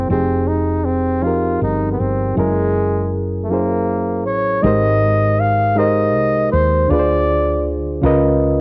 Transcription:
Already playing: reed electric piano C3 C4 E4 G#4 C5, flugelhorn C4
0.08 fretless electric bass F1, reed electric piano F3 C4 D#4 G4, flugelhorn C4
0.13 reed electric piano G#4
0.48 flugelhorn D#4
0.85 flugelhorn C4
1.22 reed electric piano F3 C4 D#4 G4, flugelhorn F4
1.27 reed electric piano A#4
1.61 fretless electric bass G1, flugelhorn D#4
1.92 flugelhorn B3
1.99 fretless electric bass G1, flugelhorn C4
2.35 fretless electric bass F#1, reed electric piano F#3 C#4 E4 G#4, flugelhorn G#3
2.39 reed electric piano A#4
3.43 flugelhorn A3
3.49 reed electric piano F#3 C#4 E4 G#4, flugelhorn A#3
3.54 reed electric piano C5
4.26 fretless electric bass A1, flugelhorn C#5
4.62 fretless electric bass G#1, reed electric piano G#3 D#4 G4 A#4, flugelhorn D#5
4.67 reed electric piano C5
5.40 flugelhorn F5
5.75 reed electric piano G#3 D#4 G4 A#4, flugelhorn D#5
5.80 reed electric piano C5
6.15 fretless electric bass C2
6.52 fretless electric bass D#2, flugelhorn C5
6.88 fretless electric bass D2, reed electric piano D3 D4 F4 G#4, flugelhorn D5
6.93 reed electric piano B4
6.99 reed electric piano C5
8.02 fretless electric bass C#2, reed electric piano C#3 C#4 F4 A#4 B4
8.06 reed electric piano D#5

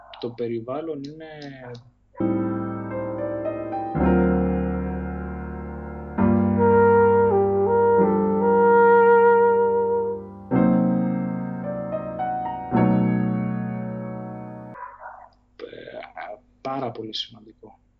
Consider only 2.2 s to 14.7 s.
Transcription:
Already playing: grand piano A2 G3 C4 D#4 A4
2.91 grand piano C5
3.18 grand piano D5
3.45 grand piano D#5
3.72 grand piano G5
3.95 grand piano D2 D3 F#3
4.01 grand piano C4 F4
4.06 grand piano A#4
6.18 grand piano G2 G3 A#3 F4
6.59 flugelhorn A#4
7.31 flugelhorn G4
7.67 flugelhorn A#4
7.98 grand piano F3 G3 D4 G4
8.04 flugelhorn A4
8.41 flugelhorn A#4
10.51 grand piano C3 F#3 A#3 D#4
10.56 grand piano C5
11.64 grand piano D5
11.92 grand piano D#5
12.19 grand piano F#5
12.45 grand piano A#5
12.71 grand piano B2 F#3 A3 D#4
12.77 grand piano C#5

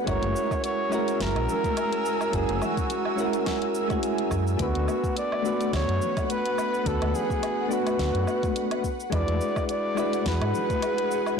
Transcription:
0.04 fingered electric bass F#1, synth keys G#3 C#4 E4 F#4, ambient pad A#4 G#5 E6, muted trumpet C#5, kick, closed hi-hat, low woodblock, shaker
0.09 synth keys A#4
0.22 fingered electric bass F#1, closed hi-hat, high conga
0.36 shaker
0.51 kick, low woodblock, shaker
0.64 muted trumpet C#5, closed hi-hat, shaker
0.90 synth keys G#3 C#4 E4 F#4, high conga, low woodblock, shaker
0.94 synth keys A#4
1.08 closed hi-hat, shaker
1.20 fingered electric bass F#1, muted trumpet A#4, kick, snare, closed hi-hat, shaker
1.35 fingered electric bass A#1, closed hi-hat, low woodblock
1.49 low conga, shaker
1.64 kick, closed hi-hat, high conga, shaker
1.77 closed hi-hat, low woodblock, shaker
1.93 closed hi-hat
2.06 shaker
2.21 low woodblock, shaker
2.31 fingered electric bass F#1, synth keys G#3 C#4 E4 F#4, kick, closed hi-hat, shaker
2.35 muted trumpet G#4, synth keys A#4
2.49 fingered electric bass F#1, closed hi-hat, high conga
2.62 muted trumpet F#4, low conga, low woodblock, shaker
2.77 kick, closed hi-hat, shaker
2.90 closed hi-hat, shaker
3.05 low woodblock
3.16 synth keys G#3 C#4 E4 F#4, high conga, shaker
3.21 synth keys A#4
3.33 closed hi-hat, shaker
3.46 kick, snare, closed hi-hat, low woodblock, shaker
3.62 closed hi-hat
3.75 shaker
3.88 synth keys G#3 C#4 E4 F#4, kick, closed hi-hat, high conga, low woodblock, shaker
3.92 synth keys G#4
4.03 closed hi-hat, shaker
4.18 closed hi-hat
4.31 fingered electric bass F#2, kick, low woodblock, shaker
4.47 shaker
4.57 fingered electric bass D2, synth keys A3 B3 D4 F#4, ambient pad B4 F#5, kick, closed hi-hat, shaker
4.62 muted trumpet F#4, synth keys B4
4.75 fingered electric bass D2, closed hi-hat, high conga
4.88 low woodblock, shaker
5.04 kick, shaker
5.17 muted trumpet D5, closed hi-hat, shaker
5.32 low woodblock
5.42 synth keys A3 B3 D4 F#4, high conga, shaker
5.47 synth keys B4
5.61 closed hi-hat, shaker
5.73 fingered electric bass D2, muted trumpet C#5, kick, snare, closed hi-hat, low woodblock, shaker
5.89 fingered electric bass F#2, closed hi-hat
6.02 low conga, shaker
6.17 kick, closed hi-hat, high conga, low woodblock, shaker
6.25 muted trumpet C#5
6.30 muted trumpet B4, closed hi-hat, shaker
6.46 closed hi-hat
6.58 low woodblock, shaker
6.74 shaker
6.83 fingered electric bass D2, synth keys A3 B3 D4 F#4, kick, closed hi-hat, shaker
6.87 muted trumpet A4, synth keys B4
7.01 fingered electric bass D2, closed hi-hat, high conga, low woodblock
7.14 muted trumpet G#4, low conga, shaker
7.30 kick, shaker
7.43 closed hi-hat, low woodblock, shaker
7.68 synth keys A3 B3 D4 F#4, muted trumpet F#4, high conga, shaker
7.73 synth keys B4
7.87 closed hi-hat, low woodblock, shaker
7.99 fingered electric bass D2, kick, snare, closed hi-hat, shaker
8.15 fingered electric bass F#2, closed hi-hat
8.27 low woodblock, shaker
8.43 kick, closed hi-hat, high conga, shaker
8.56 closed hi-hat, shaker
8.71 closed hi-hat, low woodblock
8.84 ambient pad G#4 F#5, kick, shaker
9.00 shaker
9.10 fingered electric bass E2, synth keys G#3 D4 E4 F#4, muted trumpet D5, kick, closed hi-hat, low woodblock, shaker
9.15 synth keys B4
9.28 fingered electric bass E2, closed hi-hat, high conga
9.41 shaker
9.56 kick, low woodblock, shaker
9.69 muted trumpet D5, closed hi-hat, shaker
9.95 synth keys G#3 D4 E4 F#4, high conga, low woodblock, shaker
10.00 synth keys B4
10.13 closed hi-hat, shaker
10.26 fingered electric bass E2, muted trumpet B4, kick, snare, closed hi-hat, shaker
10.41 fingered electric bass G#2, closed hi-hat, low woodblock
10.54 low conga, shaker
10.70 kick, closed hi-hat, high conga, shaker
10.82 closed hi-hat, low woodblock, shaker
10.98 closed hi-hat
11.11 shaker
11.26 low woodblock, shaker

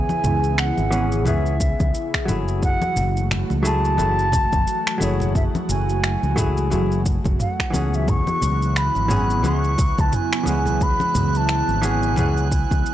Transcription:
Already playing: analog synth pad C#3 B3 E4 G#4, hollow-body jazz guitar E3 B3 C#4 G#4, flute G#5
0.09 high conga, shaker
0.24 fingered electric bass C#2, mid tom, shaker
0.44 shaker
0.58 flute F#5, finger snap, shaker
0.77 fingered electric bass G#1, high conga, shaker
0.91 hollow-body jazz guitar E3 B3 C#4 G#4, shaker
1.12 shaker
1.25 fingered electric bass C#2, hollow-body jazz guitar E3 B3 C#4 G#4, flute E5, mid tom, high conga, shaker
1.46 shaker
1.60 kick, shaker
1.80 fingered electric bass C#2, kick, high conga, shaker
1.94 shaker
2.14 finger snap, kick, shaker
2.25 fingered electric bass F#1, hollow-body jazz guitar F#3 A3 E4, mid tom, high conga, shaker
2.31 hollow-body jazz guitar G#4
2.48 shaker
2.62 analog synth pad E3 F#3 A3 F#4, flute F#5, kick, shaker
2.82 high conga, shaker
2.96 fingered electric bass F#1, low conga, shaker
3.17 shaker
3.31 finger snap, mid tom, shaker
3.50 fingered electric bass C#2, high conga, shaker
3.63 hollow-body jazz guitar F#3 A3 E4 G#4, flute A5, shaker
3.85 shaker
3.97 fingered electric bass F#1, hollow-body jazz guitar F#3 A3 E4 G#4, high conga, shaker
4.19 shaker
4.32 kick, mid tom, low conga, shaker
4.53 fingered electric bass F#1, kick, high conga, shaker
4.67 shaker
4.87 finger snap, shaker
4.98 fingered electric bass F#1, hollow-body jazz guitar F#3 A3 E4, flute C#5, high conga, shaker
5.04 hollow-body jazz guitar G#4
5.20 low conga, shaker
5.35 flute E5, kick, mid tom, shaker
5.55 high conga, shaker
5.69 fingered electric bass F#1, flute G#5, low conga, shaker
5.89 shaker
6.04 finger snap, shaker
6.23 fingered electric bass C#2, high conga, shaker
6.36 hollow-body jazz guitar F#3 A3 E4 G#4, kick, mid tom, shaker
6.57 shaker
6.70 fingered electric bass F#1, hollow-body jazz guitar F#3 A3 E4 G#4, high conga, shaker
6.91 shaker
7.06 kick, shaker
7.24 fingered electric bass F#1, kick, high conga, shaker
7.40 flute F#5, mid tom, shaker
7.60 finger snap, kick, shaker
7.70 fingered electric bass C#2, hollow-body jazz guitar E3 B3 C#4, high conga, shaker
7.76 hollow-body jazz guitar G#4
7.94 flute E5, shaker
8.08 analog synth pad C#3 B3 E4, flute C#6, synth texture F#6, kick, mid tom, shaker
8.27 high conga, shaker
8.42 fingered electric bass C#2, low conga, shaker
8.62 shaker
8.76 flute B5, finger snap, shaker
8.95 fingered electric bass G#1, high conga, shaker
9.08 hollow-body jazz guitar E3 B3 C#4 G#4, mid tom, shaker
9.30 shaker
9.43 fingered electric bass C#2, hollow-body jazz guitar E3 B3 C#4 G#4, flute C#6, high conga, shaker
9.64 shaker
9.78 kick, low conga, shaker
9.98 fingered electric bass C#2, flute A5, kick, high conga, shaker
10.13 flute G#5, mid tom, shaker
10.33 finger snap, shaker
10.43 fingered electric bass C#2, hollow-body jazz guitar E3 B3 C#4, high conga, shaker
10.49 hollow-body jazz guitar G#3
10.66 low conga, shaker
10.81 flute B5, kick, shaker
11.00 high conga, shaker
11.15 fingered electric bass C#2, mid tom, shaker
11.28 flute B5
11.35 flute A5, shaker
11.49 finger snap, shaker
11.68 fingered electric bass G#1, high conga, shaker
11.82 hollow-body jazz guitar E3 B3 C#4 G#4, flute G#5, shaker
12.03 shaker
12.16 fingered electric bass C#2, hollow-body jazz guitar E3 B3 C#4 G#4, mid tom, high conga, shaker
12.37 shaker
12.52 kick, shaker
12.71 fingered electric bass C#2, kick, high conga, shaker
12.86 shaker

